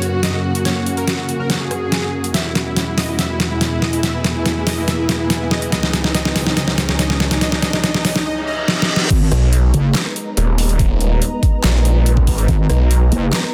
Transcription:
Already playing: string section F#2 C#3 A#3 F#4, ambient pad C#4 F#4 A#4 F#5, riser
0.02 supersaw synth F#4, closed hi-hat
0.13 supersaw synth F#4
0.23 supersaw synth D#5, snare, closed hi-hat
0.34 supersaw synth F#4
0.44 supersaw synth F#4
0.55 supersaw synth F#4, closed hi-hat
0.65 supersaw synth C#5, snare, closed hi-hat
0.76 supersaw synth F#4
0.86 supersaw synth F#4, closed hi-hat
0.97 supersaw synth A#4, closed hi-hat
1.07 supersaw synth F#4, snare, closed hi-hat
1.18 supersaw synth F#4
1.29 supersaw synth F#4, closed hi-hat
1.39 supersaw synth A#4
1.50 supersaw synth F#4, snare, closed hi-hat
1.61 supersaw synth G#4
1.71 cross-stick, closed hi-hat
1.92 snare, closed hi-hat
2.24 closed hi-hat
2.34 string section E2 B2 G#3 E4, ambient pad E4, supersaw synth E5, snare, closed hi-hat
2.45 supersaw synth E4
2.55 snare, closed hi-hat
2.62 ambient pad G#4
2.66 supersaw synth E4
2.77 supersaw synth E4, snare, closed hi-hat
2.87 supersaw synth E4, ambient pad B4 G#5
2.98 supersaw synth D#5, snare, open hi-hat
3.08 supersaw synth E4
3.19 supersaw synth E5, snare, closed hi-hat
3.30 supersaw synth E4
3.40 snare, closed hi-hat
3.51 supersaw synth E4
3.61 supersaw synth E4, snare, closed hi-hat
3.72 supersaw synth E4
3.82 supersaw synth D#5, snare
3.93 supersaw synth E4, closed hi-hat
4.03 supersaw synth E5, snare, closed hi-hat
4.14 supersaw synth E4
4.24 snare, closed hi-hat
4.35 supersaw synth E4
4.46 supersaw synth E4, snare, closed hi-hat
4.56 supersaw synth E4
4.67 supersaw synth D#5, snare, open hi-hat
4.77 supersaw synth E4
4.88 supersaw synth E5, snare, closed hi-hat
4.99 supersaw synth E4
5.09 snare, closed hi-hat
5.20 supersaw synth E4
5.30 supersaw synth E4, snare, closed hi-hat
5.41 supersaw synth E4
5.51 supersaw synth D#5, snare
5.62 supersaw synth E4, closed hi-hat
5.72 string section C#2 C#3 D#4, ambient pad D#4, supersaw synth D#5, snare, closed hi-hat
5.83 supersaw synth D#4, snare
5.93 snare, closed hi-hat
6.04 supersaw synth D#4, snare
6.14 supersaw synth D#5, snare, closed hi-hat
6.25 supersaw synth D#4, snare
6.34 ambient pad C#5, snare, open hi-hat
6.46 supersaw synth D#4, snare
6.57 supersaw synth D#5, snare, closed hi-hat
6.68 supersaw synth D#4, snare
6.78 snare, closed hi-hat
6.89 supersaw synth D#4, snare
6.99 supersaw synth D#5, snare, closed hi-hat
7.10 supersaw synth D#4, snare
7.20 snare
7.31 supersaw synth D#4, snare, closed hi-hat
7.41 supersaw synth D#5, snare, closed hi-hat
7.52 supersaw synth D#4, snare
7.62 supersaw synth D#5, snare, closed hi-hat
7.73 supersaw synth D#4, snare, closed hi-hat
7.84 supersaw synth D#5, snare, closed hi-hat
7.94 supersaw synth D#4, snare
8.05 supersaw synth D#5, snare, open hi-hat
8.16 supersaw synth D#4, snare
8.26 supersaw synth D#5, reverse cymbal
8.37 supersaw synth D#4
8.47 supersaw synth D#5
8.58 supersaw synth D#4
8.68 supersaw synth D#5, snare
8.79 supersaw synth D#4, snare
8.89 supersaw synth D#5
8.96 supersaw synth D#4, snare
9.10 wobble bass G#1, string section G#3 D#4 A#4 B4, ambient pad B3, kick, closed hi-hat, crash
9.22 ambient pad D#5
9.30 detuned saw bass B1, ambient pad A#5, cross-stick, closed hi-hat
9.53 closed hi-hat
9.74 wobble bass F#1, closed hi-hat
9.95 snare, clap, closed hi-hat
10.06 cross-stick
10.16 closed hi-hat
10.37 detuned saw bass D#1, closed hi-hat
10.58 open hi-hat
10.69 closed hi-hat
10.79 kick, closed hi-hat
11.00 detuned saw bass D#1, closed hi-hat
11.22 closed hi-hat
11.43 kick, closed hi-hat
11.64 detuned saw bass A#1, snare, clap, closed hi-hat
11.85 closed hi-hat
12.06 closed hi-hat
12.17 kick
12.23 detuned saw bass A1
12.27 kick, open hi-hat
12.38 closed hi-hat
12.48 wobble bass G#1, kick, closed hi-hat
12.70 detuned saw bass B1, cross-stick, closed hi-hat
12.91 closed hi-hat
13.12 wobble bass F#1, closed hi-hat
13.33 snare, clap, closed hi-hat
13.44 cross-stick

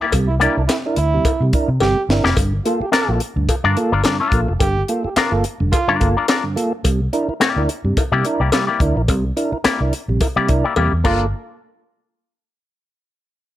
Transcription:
0.01 clean electric guitar A#3 E4 G4 D5, tonewheel organ E4 A#4
0.12 fingered electric bass C2, tonewheel organ C3 G3, kick, closed hi-hat, cowbell
0.27 trombone E4
0.40 clean electric guitar A#3 E4 G4 D5, tonewheel organ D4 E4 A#4, closed hi-hat
0.56 fingered electric bass C2, trombone D4, tonewheel organ E4 A#4
0.67 trombone E4, snare, clap, closed hi-hat, cowbell
0.86 tonewheel organ D4 E4 A#4
0.96 fingered electric bass D2, trombone E4, closed hi-hat
1.14 tonewheel organ C3 G3
1.25 tonewheel organ E4 A#4, kick, closed hi-hat, cowbell
1.41 fingered electric bass C3, tonewheel organ C3 G3
1.53 tonewheel organ D4 E4 A#4, kick, closed hi-hat
1.68 fingered electric bass C3
1.80 fingered electric bass G1, tonewheel organ C3 G3, trombone G4, snare, cowbell
2.09 fingered electric bass G1, tonewheel organ D4 E4 A#4, snare
2.24 fingered electric bass F1, clean electric guitar A#3 E4 G4 D5, tonewheel organ E4 A#4, snare
2.37 fingered electric bass G1, tonewheel organ G2 D3, kick, closed hi-hat, cowbell
2.64 tonewheel organ A#3 F4 A4, trombone F4, closed hi-hat
2.80 tonewheel organ F4 A4, trombone G4, muted fingered electric bass stroke
2.92 clean electric guitar D4 F4 A#4 D5, trombone A#4, snare, clap, closed hi-hat, cowbell
3.09 fingered electric bass A#1, tonewheel organ A#3 F4 A4
3.20 closed hi-hat
3.36 fingered electric bass D2, tonewheel organ G2 D3
3.48 tonewheel organ F4 A4, muted fingered electric bass stroke, kick, closed hi-hat, cowbell
3.64 fingered electric bass G2, tonewheel organ G2 D3, clean electric guitar D4 F4 A#4 D5
3.77 tonewheel organ A#3 F4 A4, closed hi-hat
3.92 fingered electric bass G1, clean electric guitar D4 F4 A#4 D5
4.04 tonewheel organ G2 D3, clean electric guitar D4 F4 A#4 D5, snare, clap, closed hi-hat, cowbell
4.20 clean electric guitar D4 F4 A#4 D5
4.32 fingered electric bass A#1, tonewheel organ A#3 F4 A4, kick, closed hi-hat
4.48 fingered electric bass F1, tonewheel organ F4 A4
4.60 fingered electric bass G1, tonewheel organ G2 D3, trombone G4, kick, closed hi-hat, cowbell
4.88 tonewheel organ A#3 F4 A4, closed hi-hat
5.04 tonewheel organ F4 A4, trombone G4, muted fingered electric bass stroke
5.16 clean electric guitar D4 F4 A#4 D5, trombone A#4, muted fingered electric bass stroke, snare, clap, closed hi-hat, cowbell
5.31 fingered electric bass G1, tonewheel organ A#3 F4 A4
5.44 closed hi-hat
5.60 fingered electric bass F1, tonewheel organ G2 D3
5.72 tonewheel organ F4 A4, trombone F4, kick, closed hi-hat, cowbell
5.88 tonewheel organ G2 D3, clean electric guitar D4 F4 A#4 D5, muted fingered electric bass stroke
6.00 fingered electric bass G1, tonewheel organ A#3 F4 A4, kick, closed hi-hat
6.17 clean electric guitar D4 F4 A#4 D5
6.28 clean electric guitar D4 F4 A#4 D5, tonewheel organ F4 A4, snare, clap, closed hi-hat, cowbell
6.44 tonewheel organ G2 D3
6.56 tonewheel organ A#3 F4 A4, closed hi-hat
6.84 fingered electric bass C2, tonewheel organ C3 G3, kick, closed hi-hat, cowbell
7.13 tonewheel organ D4 E4 A#4, closed hi-hat
7.28 tonewheel organ E4 A#4, muted fingered electric bass stroke
7.40 clean electric guitar A#3 E4 G4 D5, snare, clap, closed hi-hat, cowbell
7.56 fingered electric bass D2, tonewheel organ D4 E4 A#4
7.69 closed hi-hat
7.84 fingered electric bass G2, tonewheel organ C3 G3
7.97 tonewheel organ E4 A#4, muted fingered electric bass stroke, kick, closed hi-hat, cowbell
8.12 fingered electric bass C3, tonewheel organ C3 G3, clean electric guitar A#3 E4 G4 D5
8.25 tonewheel organ D4 E4 A#4, closed hi-hat
8.40 fingered electric bass C2, clean electric guitar A#3 E4 G4 D5
8.52 tonewheel organ C3 G3, clean electric guitar A#3 E4 G4 D5, snare, clap, closed hi-hat, cowbell
8.67 clean electric guitar A#3 E4 G4 D5
8.80 fingered electric bass D2, tonewheel organ D4 E4 A#4, kick, closed hi-hat
8.96 fingered electric bass A#1, tonewheel organ E4 A#4
9.08 fingered electric bass C2, tonewheel organ C3 G3, kick, closed hi-hat, cowbell
9.37 tonewheel organ D4 E4 A#4, closed hi-hat
9.52 tonewheel organ E4 A#4, muted fingered electric bass stroke
9.64 clean electric guitar A#3 E4 G4 D5, muted fingered electric bass stroke, snare, clap, closed hi-hat, cowbell
9.81 fingered electric bass C2, tonewheel organ D4 E4 A#4
9.93 closed hi-hat
10.08 fingered electric bass A#1, tonewheel organ C3 G3
10.21 tonewheel organ E4 A#4, kick, closed hi-hat, cowbell
10.36 tonewheel organ C3 G3, clean electric guitar A#3 E4 G4 D5, muted fingered electric bass stroke
10.48 fingered electric bass C2, tonewheel organ D4 E4 A#4, kick, closed hi-hat
10.64 clean electric guitar A#3 E4 G4 D5
10.76 fingered electric bass E2, tonewheel organ C3 G3, clean electric guitar A#3 E4 G4 D5, cowbell
10.93 fingered electric bass E2
11.04 fingered electric bass G1, tonewheel organ A#3 F4 A4, clean electric guitar D4 F4 A#4 D5, trombone F4, kick, crash, cowbell

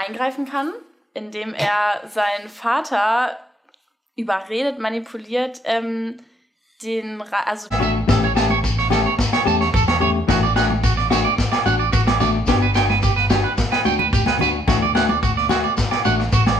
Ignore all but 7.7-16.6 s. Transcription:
Already playing: fingered electric bass A1
7.70 low agogo
7.80 clean electric guitar A3 D4 F#4 E5, low conga, shekere
8.08 fingered electric bass A1, clean electric guitar E3 A3 C#4 G4 A4, kick, snare, low agogo, shekere
8.23 clean electric guitar C#5, shekere
8.35 clean electric guitar A3 C#4 G4 A5, snare, low agogo, shekere
8.50 clean electric guitar C#5, high conga
8.64 kick, shekere
8.78 clean electric guitar C#5, snare
8.90 clean electric guitar A3 C#4 G4 A4, snare, low conga, low agogo, shekere
9.06 clean electric guitar C#5
9.19 kick, snare, shekere
9.33 clean electric guitar C#5, snare, low agogo
9.46 fingered electric bass E2, clean electric guitar A3 C#4 G4 A5, high conga, shekere
9.60 clean electric guitar C#5, snare, shekere
9.74 fingered electric bass E2, clean electric guitar A4, kick, shekere
9.88 clean electric guitar C#5, snare, high conga, low agogo
10.01 clean electric guitar A3 C#4 G4 C#5, low conga
10.28 fingered electric bass A1, clean electric guitar E3 A3 D4 F#4, kick, snare, low agogo, shekere
10.43 clean electric guitar D5, shekere
10.56 clean electric guitar A3 D4 F#4 F#5, snare, low agogo, shekere
10.70 muted clean electric guitar stroke, high conga
10.83 clean electric guitar F#4, kick, shekere
10.97 clean electric guitar D5, snare
11.10 clean electric guitar A3 D4 F#4, snare, low conga, low agogo, shekere
11.25 clean electric guitar D5
11.38 kick, snare, shekere
11.52 clean electric guitar D5, snare, low agogo
11.66 fingered electric bass A1, clean electric guitar D4 F#4 F#5, high conga, shekere
11.79 clean electric guitar D5, shekere
11.92 fingered electric bass A1, clean electric guitar F#4, kick, shekere
12.07 clean electric guitar D5, snare, high conga, low agogo
12.20 clean electric guitar A3 D4 F#4 D5, snare, low conga, shekere
12.46 fingered electric bass G1, clean electric guitar B3 D4 F#4 G4, kick, snare, low agogo, shekere
12.61 clean electric guitar B4, shekere
12.74 clean electric guitar D4 F#4 G5, snare, low agogo, shekere
12.88 clean electric guitar B4, snare, high conga, shekere
13.03 clean electric guitar G4, kick, shekere
13.16 clean electric guitar B4, snare, shekere
13.30 clean electric guitar D4 F#4 G4, snare, high conga, low conga, low agogo, shekere
13.44 clean electric guitar B4, shekere
13.58 kick, snare, shekere
13.72 clean electric guitar B4, snare, low agogo, shekere
13.85 fingered electric bass D2, clean electric guitar D4 F#4 G5, high conga, shekere
13.99 clean electric guitar B4, low conga, shekere
14.13 fingered electric bass D2, clean electric guitar G4, kick, shekere
14.26 clean electric guitar B4, snare, high conga, low agogo, shekere
14.39 clean electric guitar D4 F#4 B4, snare, low conga, shekere
14.67 fingered electric bass D2, clean electric guitar E3 A3 D4 F#4, kick, snare, low agogo, shekere
14.82 clean electric guitar D5
14.95 clean electric guitar A3 D4 F#4 F#5, snare, low agogo, shekere
15.09 clean electric guitar D5, high conga
15.23 clean electric guitar F#4, kick, shekere
15.37 clean electric guitar D5, snare
15.49 clean electric guitar A3 F#4, snare, low conga, low agogo, shekere
15.64 clean electric guitar D5
15.77 kick, snare, shekere
15.91 clean electric guitar D5, snare, low agogo
16.05 fingered electric bass A1, clean electric guitar A3 D4 F#4 F#5, high conga, shekere
16.19 muted clean electric guitar stroke, snare, shekere
16.32 fingered electric bass A1, clean electric guitar F#4, kick, shekere
16.46 clean electric guitar D5, snare, high conga, low agogo

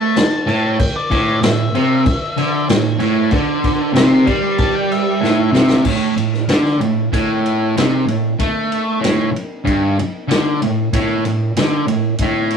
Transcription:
Already playing: distorted electric guitar A3, lead electric guitar A5
0.16 muted distorted electric guitar stroke, snare, crash
0.47 distorted electric guitar A2, crash
0.79 lead electric guitar G5, kick, crash
0.96 lead electric guitar D5
1.11 distorted electric guitar A2, kick, crash
1.41 distorted electric guitar A2, lead electric guitar E5, snare, crash
1.74 distorted electric guitar C3, crash
2.06 muted distorted electric guitar stroke, kick, crash
2.37 distorted electric guitar D3, crash
2.69 distorted electric guitar A2, snare, crash
2.99 distorted electric guitar A2, crash
3.31 distorted electric guitar D3, kick, crash
3.64 kick, crash
3.93 distorted electric guitar C3, lead electric guitar C6, snare, crash
4.26 distorted electric guitar G3, kick, crash
4.58 lead electric guitar A5, kick, crash
4.75 lead electric guitar G5
4.92 lead electric guitar E5, crash
5.21 distorted electric guitar A2, snare
5.52 distorted electric guitar C3, snare
5.69 snare
5.85 distorted electric guitar A2, kick, crash
6.16 distorted electric guitar A2, ride
6.34 snare
6.49 distorted electric guitar D3, snare, ride
6.65 snare
6.81 distorted electric guitar A2, ride
7.13 distorted electric guitar A2, kick, ride
7.46 ride
7.77 distorted electric guitar C3, snare, ride
8.06 distorted electric guitar A2, ride
8.39 distorted electric guitar A3, kick, ride
8.72 ride
9.01 distorted electric guitar A2, snare, ride
9.31 muted distorted electric guitar stroke
9.36 ride
9.65 distorted electric guitar G2, kick, ride
9.99 muted distorted electric guitar stroke, ride
10.28 distorted electric guitar D3, snare, ride
10.62 distorted electric guitar A2, ride
10.93 distorted electric guitar A2, kick, ride
11.25 distorted electric guitar A2, ride
11.57 distorted electric guitar D3, snare, ride
11.87 distorted electric guitar A2, ride
12.19 distorted electric guitar A2, kick, ride
12.50 ride

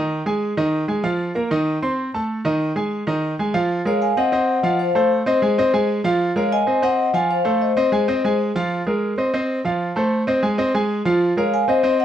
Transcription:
Already playing: grand piano D#3 D#4 D#5
0.26 grand piano G#3 G#4 G#5
0.57 grand piano D#3 D#4 D#5
0.88 grand piano G#3 G#4 G#5
1.03 grand piano F3 F4 F5
1.35 grand piano A#3 A#4 A#5
1.51 grand piano D#3 D#4 D#5
1.82 grand piano C4 C5 C6
2.14 grand piano A3 A4 A5
2.45 grand piano D#3 D#4 D#5
2.76 grand piano G#3 G#4 G#5
3.07 grand piano D#3 D#4 D#5
3.39 grand piano G#3 G#4 G#5
3.54 grand piano F3 F4 F5
3.85 grand piano G#3 G#4 A#4, vibraphone C#5 F5
4.02 vibraphone F5 G#5
4.17 grand piano C4 C5 D#5, vibraphone D#5 F#5
4.32 grand piano C4 C5 D#5
4.63 grand piano F3 F4 F5
4.79 vibraphone C5 F5
4.95 grand piano A3 A4 C5
5.26 grand piano C4 C5 D#5, vibraphone C5 D#5
5.42 grand piano G#3 G#4 G#5
5.58 grand piano C4 C5 D#5
5.73 grand piano G#3 G#4 G#5
6.04 grand piano F3 F4 F5
6.36 grand piano G#3 G#4 A#4, vibraphone C#5 F5
6.52 vibraphone D#5 G#5
6.67 grand piano C4 C5 D#5
6.82 grand piano C4 C5 D#5, vibraphone D#5 F#5
7.14 grand piano F3 F4 F5, vibraphone F5 G#5
7.31 vibraphone C5 F5
7.45 grand piano A3 A4 C5
7.62 vibraphone C5 D#5
7.77 grand piano C4 C5 D#5
7.92 grand piano G#3 G#4 G#5
8.08 grand piano C4 C5 D#5
8.24 grand piano G#3 G#4 G#5
8.55 grand piano F3 F4 F5
8.87 grand piano G#3 G#4 A#4
9.18 grand piano C4 C5 D#5
9.34 grand piano C4 C5 D#5
9.65 grand piano F3 F4 F5
9.96 grand piano A3 A4 C5
10.27 grand piano C4 C5 D#5
10.43 grand piano G#3 G#4 G#5
10.58 grand piano C4 C5 D#5
10.74 grand piano G#3 G#4 G#5
11.05 grand piano F3 F4 F5
11.37 grand piano G#3 G#4 A#4, vibraphone C#5 F5
11.54 vibraphone F5 G#5
11.68 grand piano C4 C5 D#5, vibraphone C5 D#5
11.83 grand piano C4 C5 D#5
12.00 vibraphone D#5 F#5

